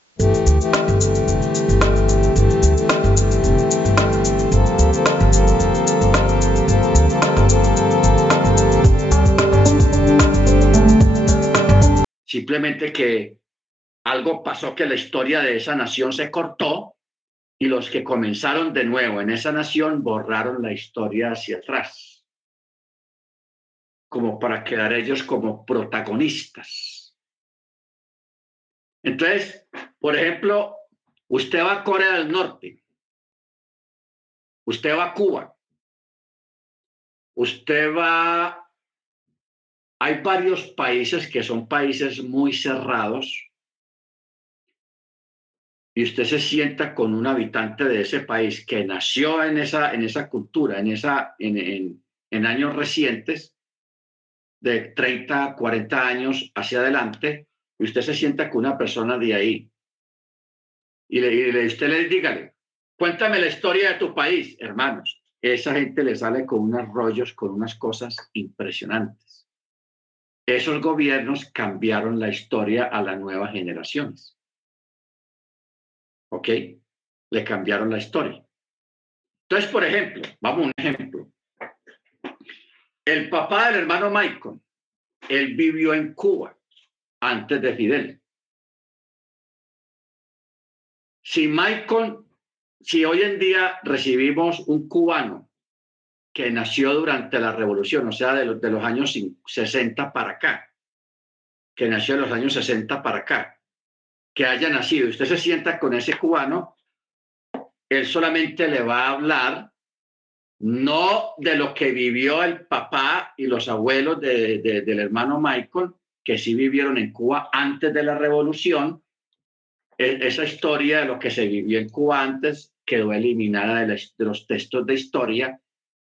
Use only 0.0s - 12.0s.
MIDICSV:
0, 0, Header, 1, 8, 480
1, 0, Start_track
1, 0, Tempo, 540541
1, 173, Time_signature, 4, 2, 24, 8
1, 10696, End_track
2, 0, Start_track
2, 0, Title_t, "Singing bowl"
2, 0, Program_c, 0, 14
2, 173, Note_on_c, 0, 69, 63
2, 7863, Note_off_c, 0, 69, 0
2, 10696, End_track
3, 0, Start_track
3, 0, Title_t, "Analog synth pad"
3, 0, Program_c, 1, 89
3, 173, Note_on_c, 1, 50, 78
3, 298, Note_on_c, 1, 60, 68
3, 415, Note_on_c, 1, 67, 83
3, 494, Note_on_c, 1, 55, 70
3, 1396, Note_on_c, 1, 69, 72
3, 10696, Note_off_c, 1, 50, 0
3, 10696, Note_off_c, 1, 55, 0
3, 10696, Note_off_c, 1, 60, 0
3, 10696, Note_off_c, 1, 67, 0
3, 10696, Note_off_c, 1, 69, 0
3, 10696, End_track
4, 0, Start_track
4, 0, Title_t, "Harmonium"
4, 0, Program_c, 2, 20
4, 165, Note_on_c, 2, 52, 74
4, 174, Note_on_c, 2, 57, 64
4, 184, Note_on_c, 2, 67, 86
4, 506, Note_off_c, 2, 52, 0
4, 511, Note_off_c, 2, 57, 0
4, 516, Note_off_c, 2, 67, 0
4, 534, Note_on_c, 2, 52, 83
4, 542, Note_on_c, 2, 57, 76
4, 551, Note_on_c, 2, 67, 90
4, 860, Note_off_c, 2, 52, 0
4, 867, Note_off_c, 2, 57, 0
4, 871, Note_off_c, 2, 67, 0
4, 874, Note_on_c, 2, 52, 77
4, 892, Note_on_c, 2, 57, 69
4, 910, Note_on_c, 2, 67, 80
4, 2057, Note_off_c, 2, 52, 0
4, 2066, Note_off_c, 2, 57, 0
4, 2075, Note_off_c, 2, 67, 0
4, 2079, Note_on_c, 2, 52, 76
4, 2088, Note_on_c, 2, 57, 69
4, 2098, Note_on_c, 2, 67, 85
4, 2423, Note_off_c, 2, 52, 0
4, 2428, Note_off_c, 2, 57, 0
4, 2433, Note_off_c, 2, 67, 0
4, 2450, Note_on_c, 2, 52, 89
4, 2461, Note_on_c, 2, 57, 76
4, 2471, Note_on_c, 2, 67, 92
4, 2781, Note_off_c, 2, 52, 0
4, 2786, Note_off_c, 2, 57, 0
4, 2791, Note_off_c, 2, 67, 0
4, 2795, Note_on_c, 2, 52, 73
4, 2813, Note_on_c, 2, 57, 74
4, 2830, Note_on_c, 2, 67, 84
4, 3977, Note_off_c, 2, 52, 0
4, 3986, Note_off_c, 2, 57, 0
4, 3995, Note_off_c, 2, 67, 0
4, 4005, Note_on_c, 2, 53, 81
4, 4014, Note_on_c, 2, 58, 73
4, 4023, Note_on_c, 2, 69, 85
4, 4347, Note_off_c, 2, 53, 0
4, 4351, Note_off_c, 2, 58, 0
4, 4355, Note_off_c, 2, 69, 0
4, 4373, Note_on_c, 2, 53, 82
4, 4381, Note_on_c, 2, 58, 76
4, 4391, Note_on_c, 2, 69, 97
4, 4700, Note_off_c, 2, 53, 0
4, 4707, Note_off_c, 2, 58, 0
4, 4711, Note_off_c, 2, 69, 0
4, 4714, Note_on_c, 2, 53, 83
4, 4732, Note_on_c, 2, 58, 73
4, 4749, Note_on_c, 2, 69, 85
4, 5897, Note_off_c, 2, 53, 0
4, 5906, Note_off_c, 2, 58, 0
4, 5914, Note_off_c, 2, 69, 0
4, 5920, Note_on_c, 2, 53, 86
4, 5928, Note_on_c, 2, 58, 74
4, 5937, Note_on_c, 2, 69, 91
4, 6264, Note_off_c, 2, 53, 0
4, 6268, Note_off_c, 2, 58, 0
4, 6272, Note_off_c, 2, 69, 0
4, 6287, Note_on_c, 2, 53, 89
4, 6297, Note_on_c, 2, 58, 82
4, 6306, Note_on_c, 2, 69, 96
4, 6618, Note_off_c, 2, 53, 0
4, 6624, Note_off_c, 2, 58, 0
4, 6629, Note_off_c, 2, 69, 0
4, 6631, Note_on_c, 2, 53, 82
4, 6649, Note_on_c, 2, 58, 77
4, 6669, Note_on_c, 2, 69, 98
4, 7815, Note_off_c, 2, 53, 0
4, 7824, Note_off_c, 2, 58, 0
4, 7834, Note_off_c, 2, 69, 0
4, 10696, End_track
5, 0, Start_track
5, 0, Title_t, "Oud"
5, 0, Program_c, 3, 24
5, 7853, Note_on_c, 3, 55, 73
5, 8082, Note_off_c, 3, 55, 0
5, 8092, Note_on_c, 3, 55, 69
5, 8321, Note_off_c, 3, 55, 0
5, 8331, Note_on_c, 3, 55, 88
5, 8561, Note_off_c, 3, 55, 0
5, 8573, Note_on_c, 3, 62, 93
5, 8646, Note_off_c, 3, 62, 0
5, 8813, Note_on_c, 3, 62, 74
5, 9042, Note_off_c, 3, 62, 0
5, 9055, Note_on_c, 3, 55, 69
5, 9283, Note_off_c, 3, 55, 0
5, 9296, Note_on_c, 3, 60, 93
5, 9416, Note_off_c, 3, 60, 0
5, 9535, Note_on_c, 3, 57, 93
5, 9607, Note_off_c, 3, 57, 0
5, 9775, Note_on_c, 3, 55, 71
5, 10003, Note_off_c, 3, 55, 0
5, 10017, Note_on_c, 3, 55, 73
5, 10244, Note_off_c, 3, 55, 0
5, 10253, Note_on_c, 3, 55, 91
5, 10482, Note_off_c, 3, 55, 0
5, 10493, Note_on_c, 3, 62, 94
5, 10566, Note_off_c, 3, 62, 0
5, 10696, End_track
6, 0, Start_track
6, 0, Title_t, "Upright bass"
6, 0, Program_c, 4, 32
6, 173, Note_on_c, 4, 31, 85
6, 268, Note_off_c, 4, 31, 0
6, 413, Note_on_c, 4, 38, 73
6, 508, Note_off_c, 4, 38, 0
6, 782, Note_on_c, 4, 31, 87
6, 1087, Note_off_c, 4, 31, 0
6, 1134, Note_on_c, 4, 29, 79
6, 1228, Note_off_c, 4, 29, 0
6, 1499, Note_on_c, 4, 31, 81
6, 2045, Note_off_c, 4, 31, 0
6, 2092, Note_on_c, 4, 31, 88
6, 2187, Note_off_c, 4, 31, 0
6, 2333, Note_on_c, 4, 38, 75
6, 2428, Note_off_c, 4, 38, 0
6, 2699, Note_on_c, 4, 31, 94
6, 3005, Note_off_c, 4, 31, 0
6, 3050, Note_on_c, 4, 29, 80
6, 3146, Note_off_c, 4, 29, 0
6, 3418, Note_on_c, 4, 31, 81
6, 3965, Note_off_c, 4, 31, 0
6, 4010, Note_on_c, 4, 31, 91
6, 4107, Note_off_c, 4, 31, 0
6, 4251, Note_on_c, 4, 38, 77
6, 4347, Note_off_c, 4, 38, 0
6, 4622, Note_on_c, 4, 31, 96
6, 4927, Note_off_c, 4, 31, 0
6, 4973, Note_on_c, 4, 29, 78
6, 5068, Note_off_c, 4, 29, 0
6, 5338, Note_on_c, 4, 31, 79
6, 5885, Note_off_c, 4, 31, 0
6, 5932, Note_on_c, 4, 31, 87
6, 6027, Note_off_c, 4, 31, 0
6, 6170, Note_on_c, 4, 38, 87
6, 6266, Note_off_c, 4, 38, 0
6, 6541, Note_on_c, 4, 31, 96
6, 6847, Note_off_c, 4, 31, 0
6, 7134, Note_on_c, 4, 31, 80
6, 7228, Note_off_c, 4, 31, 0
6, 7497, Note_on_c, 4, 31, 85
6, 7805, Note_off_c, 4, 31, 0
6, 7851, Note_on_c, 4, 31, 85
6, 7947, Note_off_c, 4, 31, 0
6, 8091, Note_on_c, 4, 38, 77
6, 8187, Note_off_c, 4, 38, 0
6, 8457, Note_on_c, 4, 31, 95
6, 8765, Note_off_c, 4, 31, 0
6, 8811, Note_on_c, 4, 29, 82
6, 8907, Note_off_c, 4, 29, 0
6, 9179, Note_on_c, 4, 31, 77
6, 9726, Note_off_c, 4, 31, 0
6, 9772, Note_on_c, 4, 31, 86
6, 9868, Note_off_c, 4, 31, 0
6, 10013, Note_on_c, 4, 38, 81
6, 10108, Note_off_c, 4, 38, 0
6, 10380, Note_on_c, 4, 31, 101
6, 10686, Note_off_c, 4, 31, 0
6, 10696, End_track
7, 0, Start_track
7, 0, Title_t, "Tabla"
7, 8096, Note_on_c, 9, 60, 65
7, 8184, Note_off_c, 9, 60, 0
7, 8218, Note_on_c, 9, 64, 68
7, 8306, Note_off_c, 9, 64, 0
7, 8459, Note_on_c, 9, 60, 61
7, 8548, Note_off_c, 9, 60, 0
7, 9422, Note_on_c, 9, 63, 51
7, 9511, Note_off_c, 9, 63, 0
7, 9533, Note_on_c, 9, 60, 61
7, 9540, Note_on_c, 9, 63, 33
7, 9621, Note_off_c, 9, 60, 0
7, 9629, Note_off_c, 9, 63, 0
7, 10020, Note_on_c, 9, 60, 69
7, 10109, Note_off_c, 9, 60, 0
7, 10384, Note_on_c, 9, 60, 77
7, 10473, Note_off_c, 9, 60, 0
7, 10622, Note_on_c, 9, 64, 71
7, 10624, Note_on_c, 9, 63, 31
7, 10626, Note_on_c, 9, 60, 31
7, 10696, Note_off_c, 9, 60, 0
7, 10696, Note_off_c, 9, 63, 0
7, 10696, Note_off_c, 9, 64, 0
7, 10696, End_track
8, 0, Start_track
8, 0, Title_t, "Drums"
8, 175, Note_on_c, 9, 69, 35
8, 263, Note_off_c, 9, 69, 0
8, 303, Note_on_c, 9, 69, 20
8, 392, Note_off_c, 9, 69, 0
8, 414, Note_on_c, 9, 69, 71
8, 503, Note_off_c, 9, 69, 0
8, 543, Note_on_c, 9, 69, 29
8, 632, Note_off_c, 9, 69, 0
8, 652, Note_on_c, 9, 38, 90
8, 654, Note_on_c, 9, 69, 38
8, 741, Note_off_c, 9, 38, 0
8, 743, Note_off_c, 9, 69, 0
8, 783, Note_on_c, 9, 69, 19
8, 872, Note_off_c, 9, 69, 0
8, 894, Note_on_c, 9, 69, 74
8, 983, Note_off_c, 9, 69, 0
8, 1022, Note_on_c, 9, 69, 31
8, 1111, Note_off_c, 9, 69, 0
8, 1136, Note_on_c, 9, 69, 37
8, 1225, Note_off_c, 9, 69, 0
8, 1264, Note_on_c, 9, 69, 21
8, 1353, Note_off_c, 9, 69, 0
8, 1375, Note_on_c, 9, 69, 62
8, 1464, Note_off_c, 9, 69, 0
8, 1504, Note_on_c, 9, 69, 28
8, 1593, Note_off_c, 9, 69, 0
8, 1611, Note_on_c, 9, 38, 88
8, 1613, Note_on_c, 9, 69, 38
8, 1700, Note_off_c, 9, 38, 0
8, 1702, Note_off_c, 9, 69, 0
8, 1742, Note_on_c, 9, 69, 21
8, 1831, Note_off_c, 9, 69, 0
8, 1855, Note_on_c, 9, 69, 67
8, 1944, Note_off_c, 9, 69, 0
8, 1982, Note_on_c, 9, 69, 29
8, 2071, Note_off_c, 9, 69, 0
8, 2095, Note_on_c, 9, 69, 39
8, 2184, Note_off_c, 9, 69, 0
8, 2224, Note_on_c, 9, 69, 21
8, 2313, Note_off_c, 9, 69, 0
8, 2334, Note_on_c, 9, 69, 74
8, 2423, Note_off_c, 9, 69, 0
8, 2462, Note_on_c, 9, 69, 32
8, 2551, Note_off_c, 9, 69, 0
8, 2570, Note_on_c, 9, 38, 99
8, 2572, Note_on_c, 9, 69, 40
8, 2658, Note_off_c, 9, 38, 0
8, 2661, Note_off_c, 9, 69, 0
8, 2702, Note_on_c, 9, 69, 20
8, 2791, Note_off_c, 9, 69, 0
8, 2813, Note_on_c, 9, 69, 79
8, 2902, Note_off_c, 9, 69, 0
8, 2941, Note_on_c, 9, 69, 32
8, 3030, Note_off_c, 9, 69, 0
8, 3053, Note_on_c, 9, 69, 41
8, 3142, Note_off_c, 9, 69, 0
8, 3181, Note_on_c, 9, 69, 21
8, 3270, Note_off_c, 9, 69, 0
8, 3294, Note_on_c, 9, 69, 69
8, 3383, Note_off_c, 9, 69, 0
8, 3421, Note_on_c, 9, 69, 30
8, 3510, Note_off_c, 9, 69, 0
8, 3529, Note_on_c, 9, 38, 86
8, 3532, Note_on_c, 9, 69, 39
8, 3618, Note_off_c, 9, 38, 0
8, 3621, Note_off_c, 9, 69, 0
8, 3663, Note_on_c, 9, 69, 21
8, 3752, Note_off_c, 9, 69, 0
8, 3772, Note_on_c, 9, 69, 74
8, 3861, Note_off_c, 9, 69, 0
8, 3899, Note_on_c, 9, 69, 30
8, 3988, Note_off_c, 9, 69, 0
8, 4012, Note_on_c, 9, 69, 40
8, 4101, Note_off_c, 9, 69, 0
8, 4139, Note_on_c, 9, 69, 21
8, 4228, Note_off_c, 9, 69, 0
8, 4251, Note_on_c, 9, 69, 72
8, 4340, Note_off_c, 9, 69, 0
8, 4380, Note_on_c, 9, 69, 33
8, 4469, Note_off_c, 9, 69, 0
8, 4490, Note_on_c, 9, 38, 95
8, 4493, Note_on_c, 9, 69, 42
8, 4579, Note_off_c, 9, 38, 0
8, 4582, Note_off_c, 9, 69, 0
8, 4620, Note_on_c, 9, 69, 20
8, 4709, Note_off_c, 9, 69, 0
8, 4731, Note_on_c, 9, 69, 82
8, 4820, Note_off_c, 9, 69, 0
8, 4860, Note_on_c, 9, 69, 32
8, 4949, Note_off_c, 9, 69, 0
8, 4973, Note_on_c, 9, 69, 42
8, 5062, Note_off_c, 9, 69, 0
8, 5103, Note_on_c, 9, 69, 22
8, 5192, Note_off_c, 9, 69, 0
8, 5214, Note_on_c, 9, 69, 71
8, 5303, Note_off_c, 9, 69, 0
8, 5342, Note_on_c, 9, 69, 31
8, 5431, Note_off_c, 9, 69, 0
8, 5453, Note_on_c, 9, 38, 86
8, 5455, Note_on_c, 9, 69, 44
8, 5541, Note_off_c, 9, 38, 0
8, 5544, Note_off_c, 9, 69, 0
8, 5584, Note_on_c, 9, 69, 22
8, 5673, Note_off_c, 9, 69, 0
8, 5696, Note_on_c, 9, 69, 73
8, 5785, Note_off_c, 9, 69, 0
8, 5823, Note_on_c, 9, 69, 31
8, 5912, Note_off_c, 9, 69, 0
8, 5936, Note_on_c, 9, 69, 40
8, 6024, Note_off_c, 9, 69, 0
8, 6064, Note_on_c, 9, 69, 20
8, 6153, Note_off_c, 9, 69, 0
8, 6175, Note_on_c, 9, 69, 75
8, 6264, Note_off_c, 9, 69, 0
8, 6304, Note_on_c, 9, 69, 32
8, 6393, Note_off_c, 9, 69, 0
8, 6412, Note_on_c, 9, 38, 94
8, 6415, Note_on_c, 9, 69, 43
8, 6501, Note_off_c, 9, 38, 0
8, 6503, Note_off_c, 9, 69, 0
8, 6541, Note_on_c, 9, 38, 29
8, 6544, Note_on_c, 9, 69, 20
8, 6630, Note_off_c, 9, 38, 0
8, 6633, Note_off_c, 9, 69, 0
8, 6654, Note_on_c, 9, 69, 83
8, 6743, Note_off_c, 9, 69, 0
8, 6783, Note_on_c, 9, 69, 34
8, 6871, Note_off_c, 9, 69, 0
8, 6895, Note_on_c, 9, 69, 43
8, 6984, Note_off_c, 9, 69, 0
8, 7023, Note_on_c, 9, 69, 22
8, 7112, Note_off_c, 9, 69, 0
8, 7136, Note_on_c, 9, 69, 72
8, 7225, Note_off_c, 9, 69, 0
8, 7263, Note_on_c, 9, 69, 30
8, 7352, Note_off_c, 9, 69, 0
8, 7373, Note_on_c, 9, 38, 86
8, 7376, Note_on_c, 9, 69, 40
8, 7462, Note_off_c, 9, 38, 0
8, 7464, Note_off_c, 9, 69, 0
8, 7502, Note_on_c, 9, 69, 22
8, 7591, Note_off_c, 9, 69, 0
8, 7613, Note_on_c, 9, 69, 76
8, 7702, Note_off_c, 9, 69, 0
8, 7742, Note_on_c, 9, 69, 32
8, 7831, Note_off_c, 9, 69, 0
8, 7853, Note_on_c, 9, 36, 119
8, 7855, Note_on_c, 9, 69, 41
8, 7942, Note_off_c, 9, 36, 0
8, 7944, Note_off_c, 9, 69, 0
8, 7983, Note_on_c, 9, 69, 21
8, 8072, Note_off_c, 9, 69, 0
8, 8095, Note_on_c, 9, 69, 70
8, 8184, Note_off_c, 9, 69, 0
8, 8220, Note_on_c, 9, 36, 62
8, 8222, Note_on_c, 9, 69, 33
8, 8309, Note_off_c, 9, 36, 0
8, 8311, Note_off_c, 9, 69, 0
8, 8333, Note_on_c, 9, 38, 73
8, 8336, Note_on_c, 9, 69, 41
8, 8422, Note_off_c, 9, 38, 0
8, 8425, Note_off_c, 9, 69, 0
8, 8465, Note_on_c, 9, 69, 20
8, 8553, Note_off_c, 9, 69, 0
8, 8575, Note_on_c, 9, 69, 80
8, 8664, Note_off_c, 9, 69, 0
8, 8701, Note_on_c, 9, 36, 96
8, 8703, Note_on_c, 9, 69, 34
8, 8790, Note_off_c, 9, 36, 0
8, 8792, Note_off_c, 9, 69, 0
8, 8816, Note_on_c, 9, 69, 42
8, 8905, Note_off_c, 9, 69, 0
8, 8943, Note_on_c, 9, 69, 21
8, 9032, Note_off_c, 9, 69, 0
8, 9052, Note_on_c, 9, 38, 69
8, 9053, Note_on_c, 9, 36, 87
8, 9055, Note_on_c, 9, 69, 70
8, 9141, Note_off_c, 9, 38, 0
8, 9142, Note_off_c, 9, 36, 0
8, 9144, Note_off_c, 9, 69, 0
8, 9182, Note_on_c, 9, 69, 30
8, 9271, Note_off_c, 9, 69, 0
8, 9295, Note_on_c, 9, 69, 41
8, 9383, Note_off_c, 9, 69, 0
8, 9424, Note_on_c, 9, 69, 21
8, 9513, Note_off_c, 9, 69, 0
8, 9536, Note_on_c, 9, 69, 73
8, 9625, Note_off_c, 9, 69, 0
8, 9666, Note_on_c, 9, 69, 31
8, 9755, Note_off_c, 9, 69, 0
8, 9773, Note_on_c, 9, 36, 126
8, 9775, Note_on_c, 9, 69, 43
8, 9862, Note_off_c, 9, 36, 0
8, 9863, Note_off_c, 9, 69, 0
8, 9903, Note_on_c, 9, 69, 21
8, 9992, Note_off_c, 9, 69, 0
8, 10013, Note_on_c, 9, 36, 55
8, 10015, Note_on_c, 9, 69, 80
8, 10102, Note_off_c, 9, 36, 0
8, 10104, Note_off_c, 9, 69, 0
8, 10144, Note_on_c, 9, 69, 33
8, 10232, Note_off_c, 9, 69, 0
8, 10253, Note_on_c, 9, 38, 77
8, 10255, Note_on_c, 9, 69, 42
8, 10341, Note_off_c, 9, 38, 0
8, 10344, Note_off_c, 9, 69, 0
8, 10385, Note_on_c, 9, 69, 21
8, 10473, Note_off_c, 9, 69, 0
8, 10493, Note_on_c, 9, 36, 105
8, 10497, Note_on_c, 9, 69, 81
8, 10582, Note_off_c, 9, 36, 0
8, 10586, Note_off_c, 9, 69, 0
8, 10626, Note_on_c, 9, 69, 32
8, 10696, Note_off_c, 9, 69, 0
8, 10696, End_track
0, 0, End_of_file